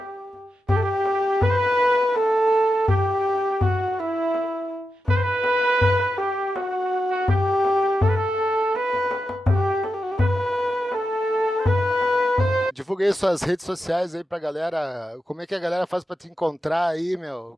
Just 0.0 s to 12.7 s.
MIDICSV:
0, 0, Header, 1, 4, 480
1, 0, Start_track
1, 0, Tempo, 730816
1, 458, Time_signature, 3, 2, 24, 8
1, 8347, End_track
2, 0, Start_track
2, 0, Title_t, "Kamancheh"
2, 0, Program_c, 0, 110
2, 0, Note_on_c, 0, 67, 85
2, 225, Note_off_c, 0, 67, 0
2, 451, Note_on_c, 0, 67, 83
2, 498, Note_on_c, 0, 69, 73
2, 508, Note_off_c, 0, 67, 0
2, 543, Note_on_c, 0, 67, 89
2, 553, Note_off_c, 0, 69, 0
2, 933, Note_on_c, 0, 71, 96
2, 943, Note_off_c, 0, 67, 0
2, 1414, Note_on_c, 0, 69, 94
2, 1424, Note_off_c, 0, 71, 0
2, 1893, Note_on_c, 0, 67, 89
2, 1903, Note_off_c, 0, 69, 0
2, 2378, Note_on_c, 0, 66, 77
2, 2388, Note_off_c, 0, 67, 0
2, 2620, Note_on_c, 0, 64, 76
2, 2630, Note_off_c, 0, 66, 0
2, 3098, Note_off_c, 0, 64, 0
2, 3333, Note_on_c, 0, 71, 90
2, 4054, Note_on_c, 0, 67, 73
2, 4064, Note_off_c, 0, 71, 0
2, 4308, Note_on_c, 0, 66, 78
2, 4318, Note_off_c, 0, 67, 0
2, 4787, Note_on_c, 0, 67, 91
2, 4797, Note_off_c, 0, 66, 0
2, 5269, Note_on_c, 0, 69, 76
2, 5279, Note_off_c, 0, 67, 0
2, 5754, Note_on_c, 0, 71, 84
2, 5764, Note_off_c, 0, 69, 0
2, 6105, Note_off_c, 0, 71, 0
2, 6234, Note_on_c, 0, 67, 80
2, 6459, Note_on_c, 0, 69, 65
2, 6469, Note_off_c, 0, 67, 0
2, 6523, Note_on_c, 0, 67, 62
2, 6533, Note_off_c, 0, 69, 0
2, 6585, Note_on_c, 0, 66, 72
2, 6594, Note_off_c, 0, 67, 0
2, 6639, Note_on_c, 0, 67, 76
2, 6649, Note_off_c, 0, 66, 0
2, 6697, Note_off_c, 0, 67, 0
2, 6707, Note_on_c, 0, 71, 88
2, 7185, Note_on_c, 0, 69, 88
2, 7194, Note_off_c, 0, 71, 0
2, 7668, Note_on_c, 0, 71, 93
2, 7677, Note_off_c, 0, 69, 0
2, 8141, Note_on_c, 0, 72, 91
2, 8151, Note_off_c, 0, 71, 0
2, 8347, Note_off_c, 0, 72, 0
2, 8347, End_track
3, 0, Start_track
3, 0, Title_t, "Trumpet"
3, 0, Program_c, 1, 56
3, 0, Note_on_c, 1, 67, 89
3, 189, Note_off_c, 1, 67, 0
3, 452, Note_on_c, 1, 67, 72
3, 540, Note_off_c, 1, 67, 0
3, 546, Note_on_c, 1, 67, 67
3, 593, Note_off_c, 1, 67, 0
3, 599, Note_on_c, 1, 67, 52
3, 645, Note_off_c, 1, 67, 0
3, 648, Note_on_c, 1, 67, 59
3, 691, Note_off_c, 1, 67, 0
3, 695, Note_on_c, 1, 67, 50
3, 735, Note_off_c, 1, 67, 0
3, 739, Note_on_c, 1, 67, 66
3, 785, Note_off_c, 1, 67, 0
3, 789, Note_on_c, 1, 67, 52
3, 838, Note_off_c, 1, 67, 0
3, 843, Note_on_c, 1, 67, 66
3, 929, Note_on_c, 1, 71, 80
3, 939, Note_off_c, 1, 67, 0
3, 988, Note_on_c, 1, 72, 67
3, 998, Note_off_c, 1, 71, 0
3, 1034, Note_on_c, 1, 71, 85
3, 1044, Note_off_c, 1, 72, 0
3, 1374, Note_off_c, 1, 71, 0
3, 1374, Note_on_c, 1, 71, 56
3, 1408, Note_on_c, 1, 69, 74
3, 1418, Note_off_c, 1, 71, 0
3, 1893, Note_off_c, 1, 69, 0
3, 1896, Note_on_c, 1, 67, 70
3, 1942, Note_off_c, 1, 67, 0
3, 1947, Note_on_c, 1, 67, 48
3, 1983, Note_off_c, 1, 67, 0
3, 1987, Note_on_c, 1, 67, 53
3, 2037, Note_off_c, 1, 67, 0
3, 2054, Note_on_c, 1, 67, 43
3, 2096, Note_off_c, 1, 67, 0
3, 2099, Note_on_c, 1, 67, 49
3, 2142, Note_off_c, 1, 67, 0
3, 2152, Note_on_c, 1, 67, 45
3, 2194, Note_off_c, 1, 67, 0
3, 2202, Note_on_c, 1, 67, 55
3, 2243, Note_off_c, 1, 67, 0
3, 2255, Note_on_c, 1, 67, 46
3, 2294, Note_off_c, 1, 67, 0
3, 2302, Note_on_c, 1, 67, 53
3, 2342, Note_off_c, 1, 67, 0
3, 2388, Note_on_c, 1, 66, 67
3, 2623, Note_on_c, 1, 64, 61
3, 2633, Note_off_c, 1, 66, 0
3, 3100, Note_off_c, 1, 64, 0
3, 3345, Note_on_c, 1, 71, 80
3, 3390, Note_on_c, 1, 72, 64
3, 3400, Note_off_c, 1, 71, 0
3, 3437, Note_on_c, 1, 71, 92
3, 3446, Note_off_c, 1, 72, 0
3, 4063, Note_on_c, 1, 67, 69
3, 4073, Note_off_c, 1, 71, 0
3, 4297, Note_off_c, 1, 67, 0
3, 4301, Note_on_c, 1, 66, 66
3, 4344, Note_off_c, 1, 66, 0
3, 4351, Note_on_c, 1, 66, 45
3, 4394, Note_off_c, 1, 66, 0
3, 4399, Note_on_c, 1, 66, 60
3, 4441, Note_off_c, 1, 66, 0
3, 4445, Note_on_c, 1, 66, 45
3, 4490, Note_off_c, 1, 66, 0
3, 4495, Note_on_c, 1, 66, 54
3, 4540, Note_off_c, 1, 66, 0
3, 4549, Note_on_c, 1, 66, 48
3, 4592, Note_off_c, 1, 66, 0
3, 4662, Note_on_c, 1, 66, 70
3, 4771, Note_off_c, 1, 66, 0
3, 4789, Note_on_c, 1, 67, 70
3, 4825, Note_off_c, 1, 67, 0
3, 4829, Note_on_c, 1, 67, 48
3, 4873, Note_off_c, 1, 67, 0
3, 4884, Note_on_c, 1, 67, 46
3, 4925, Note_off_c, 1, 67, 0
3, 4932, Note_on_c, 1, 67, 40
3, 4971, Note_off_c, 1, 67, 0
3, 4975, Note_on_c, 1, 67, 44
3, 5019, Note_off_c, 1, 67, 0
3, 5024, Note_on_c, 1, 67, 46
3, 5069, Note_off_c, 1, 67, 0
3, 5082, Note_on_c, 1, 67, 52
3, 5123, Note_off_c, 1, 67, 0
3, 5131, Note_on_c, 1, 67, 51
3, 5172, Note_off_c, 1, 67, 0
3, 5176, Note_on_c, 1, 67, 58
3, 5266, Note_on_c, 1, 69, 70
3, 5276, Note_off_c, 1, 67, 0
3, 5314, Note_on_c, 1, 71, 55
3, 5323, Note_off_c, 1, 69, 0
3, 5363, Note_on_c, 1, 69, 76
3, 5372, Note_off_c, 1, 71, 0
3, 5751, Note_on_c, 1, 71, 75
3, 5761, Note_off_c, 1, 69, 0
3, 6103, Note_off_c, 1, 71, 0
3, 6224, Note_on_c, 1, 67, 56
3, 6277, Note_on_c, 1, 66, 48
3, 6286, Note_off_c, 1, 67, 0
3, 6315, Note_on_c, 1, 67, 59
3, 6325, Note_off_c, 1, 66, 0
3, 6460, Note_off_c, 1, 67, 0
3, 6694, Note_on_c, 1, 71, 62
3, 6740, Note_off_c, 1, 71, 0
3, 6761, Note_on_c, 1, 71, 43
3, 6799, Note_off_c, 1, 71, 0
3, 6808, Note_on_c, 1, 71, 46
3, 6845, Note_off_c, 1, 71, 0
3, 6849, Note_on_c, 1, 71, 44
3, 6892, Note_off_c, 1, 71, 0
3, 6902, Note_on_c, 1, 71, 45
3, 6941, Note_off_c, 1, 71, 0
3, 6945, Note_on_c, 1, 71, 36
3, 6989, Note_off_c, 1, 71, 0
3, 7009, Note_on_c, 1, 71, 38
3, 7046, Note_off_c, 1, 71, 0
3, 7051, Note_on_c, 1, 71, 39
3, 7092, Note_off_c, 1, 71, 0
3, 7108, Note_on_c, 1, 71, 53
3, 7180, Note_on_c, 1, 69, 67
3, 7190, Note_off_c, 1, 71, 0
3, 7616, Note_on_c, 1, 72, 54
3, 7626, Note_off_c, 1, 69, 0
3, 7658, Note_on_c, 1, 71, 75
3, 7668, Note_off_c, 1, 72, 0
3, 8097, Note_off_c, 1, 71, 0
3, 8097, Note_on_c, 1, 71, 50
3, 8139, Note_on_c, 1, 72, 81
3, 8149, Note_off_c, 1, 71, 0
3, 8347, Note_off_c, 1, 72, 0
3, 8347, End_track
4, 0, Start_track
4, 0, Title_t, "Tombak"
4, 217, Note_on_c, 9, 62, 26
4, 283, Note_off_c, 9, 62, 0
4, 451, Note_on_c, 9, 64, 82
4, 517, Note_off_c, 9, 64, 0
4, 693, Note_on_c, 9, 63, 58
4, 759, Note_off_c, 9, 63, 0
4, 930, Note_on_c, 9, 64, 80
4, 996, Note_off_c, 9, 64, 0
4, 1415, Note_on_c, 9, 63, 57
4, 1481, Note_off_c, 9, 63, 0
4, 1893, Note_on_c, 9, 64, 81
4, 1958, Note_off_c, 9, 64, 0
4, 2371, Note_on_c, 9, 64, 85
4, 2437, Note_off_c, 9, 64, 0
4, 2853, Note_on_c, 9, 63, 56
4, 2919, Note_off_c, 9, 63, 0
4, 3336, Note_on_c, 9, 64, 88
4, 3402, Note_off_c, 9, 64, 0
4, 3571, Note_on_c, 9, 63, 70
4, 3637, Note_off_c, 9, 63, 0
4, 3819, Note_on_c, 9, 64, 83
4, 3885, Note_off_c, 9, 64, 0
4, 4307, Note_on_c, 9, 63, 70
4, 4372, Note_off_c, 9, 63, 0
4, 4782, Note_on_c, 9, 64, 97
4, 4848, Note_off_c, 9, 64, 0
4, 5022, Note_on_c, 9, 63, 63
4, 5088, Note_off_c, 9, 63, 0
4, 5264, Note_on_c, 9, 64, 93
4, 5329, Note_off_c, 9, 64, 0
4, 5507, Note_on_c, 9, 62, 25
4, 5572, Note_off_c, 9, 62, 0
4, 5749, Note_on_c, 9, 63, 46
4, 5814, Note_off_c, 9, 63, 0
4, 5868, Note_on_c, 9, 62, 60
4, 5933, Note_off_c, 9, 62, 0
4, 5983, Note_on_c, 9, 63, 69
4, 6049, Note_off_c, 9, 63, 0
4, 6103, Note_on_c, 9, 62, 83
4, 6168, Note_off_c, 9, 62, 0
4, 6215, Note_on_c, 9, 64, 105
4, 6281, Note_off_c, 9, 64, 0
4, 6460, Note_on_c, 9, 63, 60
4, 6525, Note_off_c, 9, 63, 0
4, 6693, Note_on_c, 9, 64, 101
4, 6759, Note_off_c, 9, 64, 0
4, 7170, Note_on_c, 9, 63, 63
4, 7236, Note_off_c, 9, 63, 0
4, 7656, Note_on_c, 9, 64, 90
4, 7721, Note_off_c, 9, 64, 0
4, 7892, Note_on_c, 9, 63, 63
4, 7958, Note_off_c, 9, 63, 0
4, 8131, Note_on_c, 9, 64, 84
4, 8197, Note_off_c, 9, 64, 0
4, 8347, End_track
0, 0, End_of_file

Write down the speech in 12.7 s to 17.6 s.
divulga aí suas redes sociais aí pra galera. Como é que a galera faz pra te encontrar aí, meu?